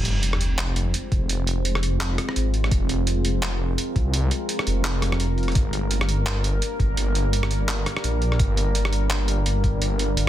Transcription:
Already playing: detuned saw bass F1, ambient pad G#3 C4 F4 C5, sub drop
0.05 closed hi-hat
0.23 closed hi-hat
0.33 cross-stick
0.41 closed hi-hat
0.58 cross-stick, clap, closed hi-hat
0.76 closed hi-hat
0.94 closed hi-hat
1.12 detuned saw bass F1, kick, closed hi-hat
1.29 closed hi-hat
1.47 closed hi-hat
1.65 closed hi-hat
1.75 cross-stick
1.83 closed hi-hat
2.01 clap, closed hi-hat
2.18 cross-stick, closed hi-hat
2.29 cross-stick
2.36 detuned saw bass G#1, closed hi-hat
2.54 closed hi-hat
2.64 cross-stick
2.71 detuned saw bass F1, ambient pad A#4, kick, closed hi-hat
2.89 closed hi-hat
3.07 closed hi-hat
3.25 closed hi-hat
3.43 cross-stick, clap, closed hi-hat
3.78 closed hi-hat
3.96 detuned saw bass C2, kick, closed hi-hat
4.14 closed hi-hat
4.31 closed hi-hat
4.49 closed hi-hat
4.59 cross-stick
4.67 detuned saw bass F1, closed hi-hat
4.84 clap, closed hi-hat
5.02 detuned saw bass F1, cross-stick, closed hi-hat
5.12 cross-stick
5.20 closed hi-hat
5.38 closed hi-hat
5.43 closed hi-hat
5.48 cross-stick, closed hi-hat
5.52 closed hi-hat
5.55 detuned saw bass G1, ambient pad G3 A#3 D4, kick, closed hi-hat
5.73 closed hi-hat
5.91 closed hi-hat
6.01 cross-stick
6.09 closed hi-hat
6.26 cross-stick, clap, closed hi-hat
6.44 closed hi-hat
6.62 closed hi-hat
6.80 detuned saw bass G1, kick, closed hi-hat
6.97 closed hi-hat
7.15 closed hi-hat
7.33 closed hi-hat
7.43 cross-stick
7.51 closed hi-hat
7.68 clap, closed hi-hat
7.86 cross-stick, closed hi-hat
7.97 cross-stick
8.04 detuned saw bass A#1, closed hi-hat
8.22 closed hi-hat
8.32 cross-stick
8.39 detuned saw bass G1, kick, closed hi-hat
8.57 closed hi-hat
8.75 closed hi-hat
8.85 cross-stick
8.93 closed hi-hat
9.10 cross-stick, clap, closed hi-hat
9.28 closed hi-hat
9.46 detuned saw bass G1, closed hi-hat
9.64 kick, closed hi-hat
9.82 closed hi-hat
9.99 closed hi-hat
10.17 detuned saw bass G1, closed hi-hat

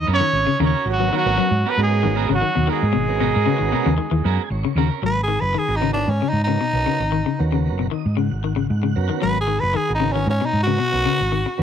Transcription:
0.07 fingered electric bass F#2, clean electric guitar B3 C#4 F#4 A#4
0.13 alto saxophone C#4, trumpet C#5
0.20 clean electric guitar D#3
0.33 fingered electric bass G#1
0.47 clean electric guitar C#3
0.59 fingered electric bass D#2, clean electric guitar C#3 C#4 F#4 A#4, alto saxophone C#4, muted clean electric guitar stroke
0.65 trumpet C#5
0.73 clean electric guitar C#4 F#4 A#4
0.85 fingered electric bass G#1, tonewheel organ F#4 A#4
0.90 alto saxophone F#3, trumpet F#4
1.00 clean electric guitar F#3, tonewheel organ B3 C#4 F#4 A#4
1.12 clean electric guitar D#3 B3 C#4 F#4 A#4, alto saxophone F#3
1.17 trumpet F#4
1.26 fingered electric bass G#1, tonewheel organ B3 C#4 F#4 A#4, clean electric guitar C#4 F#4 A#4
1.38 clean electric guitar F#3
1.51 fingered electric bass G#2
1.66 clean electric guitar B3 C#4 F#4 A#4, alto saxophone B3
1.70 trumpet B4
1.78 fingered electric bass G#2, alto saxophone G#3, tonewheel organ B3 C#4 F#4 A#4
1.83 trumpet G#4
2.03 fingered electric bass G#1, clean electric guitar D#3
2.16 clean electric guitar B3 C#4 F#4 A#4
2.29 fingered electric bass G#1, clean electric guitar C#3, alto saxophone F#3
2.34 trumpet F#4
2.42 clean electric guitar D#3
2.55 fingered electric bass D#2, clean electric guitar B2
2.67 clean electric guitar D#3 B3 C#4 F#4 A#4, trumpet G#4
2.72 alto saxophone G#3
2.83 fingered electric bass G#2
2.93 fingered electric bass G#1, clean electric guitar B2
3.08 tonewheel organ B3 C#4 F#4 A#4
3.20 clean electric guitar B2 B3 C#4 F#4 A#4
3.33 fingered electric bass G#2, clean electric guitar C#4 F#4 A#4
3.46 clean electric guitar C#3, tonewheel organ B3 C#4 F#4 A#4
3.58 fingered electric bass G#1, clean electric guitar D#3
3.72 clean electric guitar B2 B3 C#4 F#4 A#4
3.86 fingered electric bass D#2, clean electric guitar C#3
3.98 clean electric guitar D#3, muted fingered electric bass stroke
4.11 fingered electric bass D#2, clean electric guitar E3
4.24 fingered electric bass F#2, clean electric guitar B3 C#4 F#4 A#4, tonewheel organ G#5
4.50 fingered electric bass G#1, tonewheel organ C#5
4.65 clean electric guitar C#3
4.76 fingered electric bass D#2, clean electric guitar C#3 C#4 F#4 A#4
4.89 clean electric guitar C#4 A#4, muted clean electric guitar stroke
5.02 fingered electric bass G#1, clean electric guitar F#3, tenor saxophone B4
5.23 tenor saxophone G#4
5.28 clean electric guitar D#3
5.40 fingered electric bass F#1, tenor saxophone B4
5.54 clean electric guitar D#3, tenor saxophone G#4
5.68 fingered electric bass G#1, tonewheel organ F#4 A#4
5.76 tonewheel organ B3, tenor saxophone D#4
5.81 clean electric guitar C#3, tonewheel organ C#4 F#4 A#4
5.93 clean electric guitar D#3, tenor saxophone D4
6.08 fingered electric bass G#2, tenor saxophone C#4
6.22 clean electric guitar C#3
6.29 fingered electric bass G#2, tenor saxophone D#4
6.44 tonewheel organ B3 C#4 F#4 A#4, tenor saxophone D#4
6.48 clean electric guitar C#3
6.61 clean electric guitar B2, muted fingered electric bass stroke
6.73 fingered electric bass B1, tonewheel organ B3 C#4 F#4 A#4
6.86 clean electric guitar C#3
7.00 fingered electric bass G#1
7.12 clean electric guitar D#3
7.26 clean electric guitar C#3
7.39 fingered electric bass D#2, tonewheel organ B3 C#4 F#4 A#4
7.52 clean electric guitar C#3
7.67 fingered electric bass F#1
7.79 clean electric guitar B2
7.91 clean electric guitar D#3, tonewheel organ D#5
8.06 fingered electric bass G#2
8.17 clean electric guitar C#3, tonewheel organ F#5
8.31 fingered electric bass G#1
8.44 clean electric guitar D#3
8.56 clean electric guitar C#3
8.70 fingered electric bass G#2, tonewheel organ F#5
8.83 clean electric guitar C#3
8.96 fingered electric bass F#2, tonewheel organ B3 C#4 F#4 A#4
9.09 clean electric guitar D#3
9.22 fingered electric bass G#1, clean electric guitar F#3, tenor saxophone B4
9.41 tenor saxophone G#4
9.47 clean electric guitar D#3
9.60 fingered electric bass F#1, tenor saxophone B4
9.74 clean electric guitar D#3, tenor saxophone G#4
9.88 fingered electric bass G#1, tonewheel organ F#4 A#4
9.95 tenor saxophone D#4
10.00 clean electric guitar C#3, tonewheel organ B3 C#4 F#4 A#4
10.13 clean electric guitar D#3, tenor saxophone C#4
10.27 fingered electric bass G#2, tenor saxophone C#4
10.41 clean electric guitar B2
10.46 tenor saxophone D#4
10.53 fingered electric bass G#2
10.63 clean electric guitar C#3, tonewheel organ B3 C#4 F#4, tenor saxophone F#4
10.67 tonewheel organ A#4
10.79 clean electric guitar B2, muted fingered electric bass stroke
10.92 fingered electric bass B1, tonewheel organ B3 C#4 F#4 A#4
11.05 clean electric guitar C#3
11.21 fingered electric bass G#1
11.32 clean electric guitar D#3
11.46 muted clean electric guitar stroke
11.58 tonewheel organ B3 C#4 F#4 B4

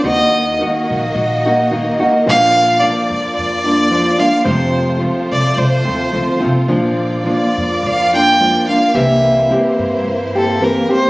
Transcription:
0.04 upright bass D#2, nylon-string guitar D#3 A#3 D#4 F#4, violin section A#3 F#4 D#5, violin D#5
0.60 nylon-string guitar D#3 A#3 D#4 F#4
0.90 upright bass A#1
1.15 upright bass A#1
1.46 nylon-string guitar A#3 D#4 F#4
1.71 nylon-string guitar D#3 A#3 D#4 F#4
2.00 nylon-string guitar A#3 D#4 F#4
2.27 upright bass A#1, nylon-string guitar A#2 F3 A#3 D4 F4, violin section F4 D5, violin F5
2.80 nylon-string guitar F3 A#3 D4 F4, violin D5
3.10 upright bass F2
3.35 upright bass F2, violin D5
3.64 nylon-string guitar A#3 D4 F4
3.90 nylon-string guitar F3 A#3 D4 F4
4.18 nylon-string guitar A#3 D4 F4, violin F5
4.44 upright bass F1, nylon-string guitar F2 C3 F3 A3 C4 F4, violin section A3 C5, violin C5
4.99 nylon-string guitar F3 A3 C4 F4
5.31 upright bass C2, violin D5
5.57 upright bass C2, violin C5
5.85 upright bass D#2, nylon-string guitar F3 A3 C4 F4
6.11 upright bass D2, nylon-string guitar F3 A3 C4 F4
6.40 upright bass C2, nylon-string guitar F3 A3 C4 F4
6.68 upright bass A#1, nylon-string guitar A#2 F3 A#3 D4 F4, violin section A#3 D5
7.25 nylon-string guitar F3 A#3 D4 F4
7.31 violin D5
7.57 upright bass F2
7.83 upright bass F2, violin F5
8.13 nylon-string guitar A#3 D4 F4, violin G5
8.40 nylon-string guitar F3 A#3 D4 F4
8.68 nylon-string guitar A#3 D4 F4, violin F5
8.94 upright bass C2, nylon-string guitar C3 E3 A#3 C4 G4, violin section E4 C5, violin E5
9.50 nylon-string guitar E3 A#3 C4 G4
9.79 upright bass G2
10.05 upright bass G2
10.35 nylon-string guitar A#3 C4 G4, violin A4
10.61 nylon-string guitar E3 A#3 C4 G4, violin A#4
10.89 nylon-string guitar A#3 C4 G4, violin C5

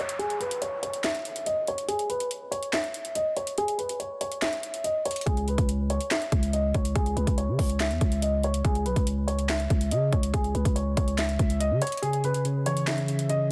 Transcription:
Already playing: downlifter
0.00 grand piano C#5
0.09 closed hi-hat
0.19 grand piano G#4, closed hi-hat
0.30 closed hi-hat
0.40 grand piano B4, closed hi-hat
0.51 closed hi-hat
0.62 grand piano C#5, closed hi-hat
0.83 grand piano C#5, closed hi-hat
0.94 closed hi-hat
1.04 grand piano E5, snare, clap, closed hi-hat
1.15 closed hi-hat
1.25 closed hi-hat
1.36 closed hi-hat
1.46 grand piano D#5, closed hi-hat
1.67 grand piano C#5, closed hi-hat
1.78 closed hi-hat
1.88 grand piano G#4, closed hi-hat
1.99 closed hi-hat
2.09 grand piano B4, closed hi-hat
2.20 closed hi-hat
2.31 closed hi-hat
2.51 grand piano C#5, closed hi-hat
2.63 closed hi-hat
2.73 grand piano E5, snare, clap, closed hi-hat
2.84 closed hi-hat
2.94 closed hi-hat
3.05 closed hi-hat
3.15 grand piano D#5, closed hi-hat
3.37 grand piano C#5, closed hi-hat
3.47 closed hi-hat
3.58 grand piano G#4, closed hi-hat
3.68 closed hi-hat
3.78 grand piano B4, closed hi-hat
3.89 closed hi-hat
4.00 grand piano C#5, closed hi-hat
4.21 grand piano C#5, closed hi-hat
4.32 closed hi-hat
4.42 grand piano E5, snare, clap, closed hi-hat
4.53 closed hi-hat
4.63 closed hi-hat
4.74 closed hi-hat
4.84 grand piano D#5, closed hi-hat
5.05 grand piano C#5, closed hi-hat
5.11 closed hi-hat
5.16 closed hi-hat
5.21 closed hi-hat
5.26 808-style bass C#2, grand piano G#4, kick, closed hi-hat
5.37 closed hi-hat
5.48 grand piano B4, closed hi-hat
5.58 808-style bass C#2, kick, closed hi-hat
5.69 closed hi-hat
5.90 grand piano C#5, closed hi-hat
6.01 closed hi-hat
6.11 grand piano E5, snare, clap, closed hi-hat
6.22 closed hi-hat
6.32 808-style bass C#2, kick, closed hi-hat
6.43 closed hi-hat
6.53 grand piano D#5, closed hi-hat
6.74 808-style bass C#2, grand piano C#5, kick, closed hi-hat
6.85 closed hi-hat
6.95 808-style bass C#2, grand piano G#4, kick, closed hi-hat
7.06 closed hi-hat
7.16 808-style bass C#2, grand piano B4, closed hi-hat
7.27 808-style bass C#2, kick, closed hi-hat
7.38 grand piano C#5, closed hi-hat
7.48 808-style bass C#3
7.59 808-style bass C#2, grand piano C#5, kick, open hi-hat
7.70 closed hi-hat
7.80 grand piano E5, snare, clap, closed hi-hat
7.91 808-style bass E2, closed hi-hat
8.01 808-style bass C#2, kick, closed hi-hat
8.12 closed hi-hat
8.22 grand piano D#5, closed hi-hat
8.44 grand piano C#5, closed hi-hat
8.54 closed hi-hat
8.64 808-style bass C#2, grand piano G#4, kick, closed hi-hat
8.75 closed hi-hat
8.86 808-style bass B1, grand piano B4, closed hi-hat
8.96 808-style bass C#2, kick, closed hi-hat
9.07 closed hi-hat
9.27 grand piano C#5, closed hi-hat
9.39 closed hi-hat
9.49 grand piano E5, snare, clap, closed hi-hat
9.60 closed hi-hat
9.70 808-style bass C#2, kick, closed hi-hat
9.81 closed hi-hat
9.91 808-style bass C#3, grand piano D#5, closed hi-hat
10.13 808-style bass C#2, grand piano C#5, kick, closed hi-hat
10.23 closed hi-hat
10.34 808-style bass C#2, grand piano G#4, kick, closed hi-hat
10.44 closed hi-hat
10.54 808-style bass C#2, grand piano B4, closed hi-hat
10.65 808-style bass C#2, kick, closed hi-hat
10.76 grand piano C#5, closed hi-hat
10.97 808-style bass C#2, grand piano C#5, kick, closed hi-hat
11.08 closed hi-hat
11.18 grand piano E5, snare, clap, closed hi-hat
11.29 closed hi-hat
11.39 808-style bass C#2, kick, closed hi-hat
11.50 closed hi-hat
11.60 grand piano D#5, closed hi-hat
11.71 808-style bass C#3
11.82 grand piano C#5, closed hi-hat
11.87 closed hi-hat
11.92 closed hi-hat
11.97 closed hi-hat
12.02 tine electric piano C#3, grand piano G#4, closed hi-hat
12.13 closed hi-hat
12.24 tine electric piano C#3, grand piano B4, closed hi-hat
12.34 closed hi-hat
12.45 tine electric piano C#3, closed hi-hat
12.66 tine electric piano E3, grand piano C#5, closed hi-hat
12.77 closed hi-hat
12.87 tine electric piano C#3, grand piano E5, snare, clap, closed hi-hat
12.98 closed hi-hat
13.08 tine electric piano C#3, closed hi-hat
13.19 closed hi-hat
13.29 tine electric piano C#3, grand piano D#5, closed hi-hat

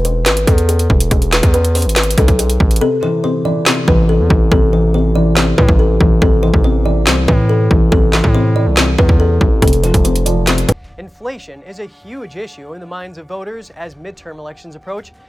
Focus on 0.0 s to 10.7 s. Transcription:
Already playing: 808-style bass E1
0.05 kalimba C5, closed hi-hat
0.26 808-style bass G#1, kalimba B4, snare, clap, closed hi-hat
0.37 closed hi-hat
0.47 808-style bass E2, kalimba A4, kick, closed hi-hat
0.58 closed hi-hat
0.69 kalimba G#4, closed hi-hat
0.79 closed hi-hat
0.90 808-style bass E1, kick
1.00 closed hi-hat
1.11 808-style bass E1, kalimba G#4, kick, closed hi-hat
1.22 closed hi-hat
1.32 kalimba B4, snare, clap, closed hi-hat
1.43 808-style bass E2, kick, closed hi-hat
1.54 kalimba B4, closed hi-hat
1.65 closed hi-hat
1.75 kalimba C5, closed hi-hat, open hi-hat
1.82 808-style bass G#1, closed hi-hat
1.89 closed hi-hat
1.96 kalimba B4, snare, clap, closed hi-hat
2.03 closed hi-hat
2.11 closed hi-hat
2.18 808-style bass B1, kalimba A4, kick, closed hi-hat
2.28 kick, closed hi-hat
2.39 kalimba G#4, closed hi-hat
2.50 closed hi-hat
2.60 808-style bass A1, kick
2.71 closed hi-hat
2.76 closed hi-hat
2.81 felt piano C3, kalimba A4
3.03 felt piano E3, kalimba C5
3.24 felt piano C3, kalimba C5
3.45 felt piano E3, kalimba D5
3.66 felt piano C3, kalimba C5, snare, clap
3.87 808-style bass A1, felt piano E3, kalimba B4, kick
4.09 kalimba A4
4.20 808-style bass E2
4.30 808-style bass A1, felt piano E3, kick
4.52 808-style bass A1, felt piano C3, kalimba A4, kick
4.73 felt piano E3, kalimba C5
4.94 felt piano C3, kalimba C5
5.15 felt piano E3, kalimba D5
5.36 felt piano C3, kalimba C5, snare, clap
5.58 808-style bass A2, felt piano E3, kalimba B4, kick
5.69 808-style bass A1, kick
5.79 kalimba A4
6.00 808-style bass A1, felt piano E3, kick
6.21 808-style bass A1, felt piano C3, kalimba A4, kick
6.43 felt piano E3, kalimba C5
6.54 808-style bass A1, kick
6.64 felt piano C3, kalimba C5
6.85 felt piano E3, kalimba D5
7.07 808-style bass C2, felt piano C3, kalimba C5, snare, clap
7.28 808-style bass A2, felt piano E3, kalimba B4, kick
7.49 kalimba A4
7.71 808-style bass A1, felt piano E3, kick
7.92 808-style bass A1, felt piano C3, kalimba A4, kick
8.13 felt piano E3, kalimba C5, snare, clap
8.24 808-style bass A2, kick
8.35 felt piano C3, kalimba C5
8.56 felt piano E3, kalimba D5
8.67 808-style bass C2
8.77 felt piano C3, kalimba C5, snare, clap
8.98 808-style bass E2, felt piano E3, kalimba B4, kick
9.09 kick
9.20 kalimba A4
9.41 808-style bass A1, felt piano E3, kick
9.62 808-style bass F1, felt piano C3, kalimba A4, kick, closed hi-hat
9.68 closed hi-hat
9.73 closed hi-hat
9.83 felt piano F3, kalimba C5, closed hi-hat
9.94 808-style bass F1, kick, closed hi-hat
10.05 felt piano C3, kalimba C5, closed hi-hat
10.16 closed hi-hat
10.26 felt piano F3, kalimba D5, closed hi-hat
10.47 felt piano C3, kalimba C5, snare, clap, closed hi-hat
10.58 closed hi-hat
10.68 808-style bass F1, felt piano F3, kalimba B4, kick, closed hi-hat

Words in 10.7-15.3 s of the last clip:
Inflation is a huge issue in the minds of voters as midterm elections approach.